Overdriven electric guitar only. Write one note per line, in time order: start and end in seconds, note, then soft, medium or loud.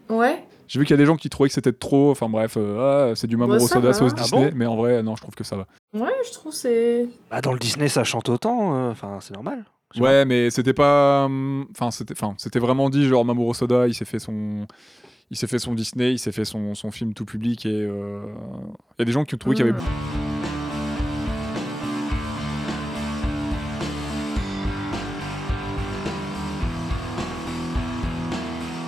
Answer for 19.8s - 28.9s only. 19.84 20.11 D3 loud
19.84 20.12 A3 loud
19.84 20.13 D4 loud
20.11 20.41 D3 loud
20.11 20.42 A3 loud
20.11 20.42 D4 loud
20.41 20.68 D3 medium
20.41 20.69 A3 medium
20.41 20.70 D4 medium
20.69 20.95 D3 medium
20.69 20.95 A3 loud
20.69 20.97 D4 loud
20.96 21.24 D3 loud
20.96 21.25 A3 medium
20.96 21.26 D4 loud
21.26 21.54 D3 medium
21.26 21.54 A3 loud
21.26 21.56 D4 loud
21.55 21.80 D3 loud
21.55 21.81 A3 loud
21.55 21.82 D4 loud
21.81 22.07 D3 medium
21.81 22.08 A3 medium
21.81 22.10 D4 loud
22.08 22.35 D3 loud
22.08 22.37 A3 loud
22.08 22.38 D4 loud
22.36 22.63 D3 medium
22.36 22.64 A3 medium
22.36 22.65 D4 medium
22.64 22.92 D3 medium
22.64 22.93 A3 medium
22.64 22.94 D4 medium
22.93 23.21 D3 medium
22.93 23.22 A3 loud
22.93 23.23 D4 loud
23.22 23.50 D3 medium
23.22 23.52 A3 loud
23.22 23.53 D4 loud
23.52 23.79 D3 medium
23.52 23.80 A3 loud
23.52 23.80 D4 medium
23.80 24.09 D3 loud
23.80 24.09 A3 loud
23.80 24.10 D4 loud
24.10 24.36 D3 medium
24.10 24.36 A3 loud
24.10 24.36 D4 medium
24.38 24.65 G2 medium
24.38 24.65 D3 loud
24.38 24.66 G3 loud
24.66 24.91 G2 medium
24.66 24.91 D3 loud
24.66 24.92 G3 loud
24.92 25.18 G2 medium
24.92 25.19 D3 medium
24.92 25.19 G3 medium
25.19 25.47 G2 medium
25.19 25.48 D3 loud
25.19 25.49 G3 loud
25.48 25.76 G2 medium
25.48 25.76 D3 medium
25.48 25.77 G3 loud
25.77 26.05 G2 medium
25.77 26.06 D3 loud
25.77 26.06 G3 loud
26.06 26.30 G2 loud
26.06 26.31 D3 loud
26.06 26.32 G3 loud
26.31 26.59 G2 medium
26.31 26.59 D3 loud
26.31 26.60 G3 medium
26.60 26.87 E2 loud
26.60 26.88 B2 loud
26.60 26.89 E3 loud
26.89 27.16 E2 medium
26.89 27.17 B2 loud
26.89 27.18 E3 loud
27.17 27.45 E2 medium
27.17 27.46 B2 medium
27.17 27.46 E3 medium
27.46 27.75 E2 medium
27.46 27.75 B2 medium
27.46 27.75 E3 loud
27.76 28.01 E2 loud
27.76 28.02 B2 loud
27.76 28.03 E3 loud
28.02 28.30 E2 medium
28.02 28.31 B2 loud
28.02 28.32 E3 loud
28.32 28.60 E2 loud
28.32 28.60 B2 loud
28.32 28.61 E3 loud
28.61 28.86 E2 medium
28.61 28.86 B2 loud
28.61 28.87 E3 loud